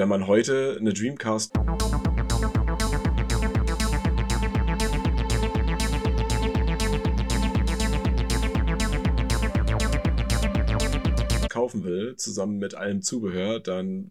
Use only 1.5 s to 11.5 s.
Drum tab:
HH |--o---o---o---o-|-oo---o---o---o-|--o---o---o---o-|-oo---o---o---o-|
BD |o---o---o---o---|o---o---o---o---|o---o---o---o---|o---o---o---o---|

HH |-xox--ox--ox-xox|
BD |o---o---o---o---|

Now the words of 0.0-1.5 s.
wenn man heute eine Dreamcast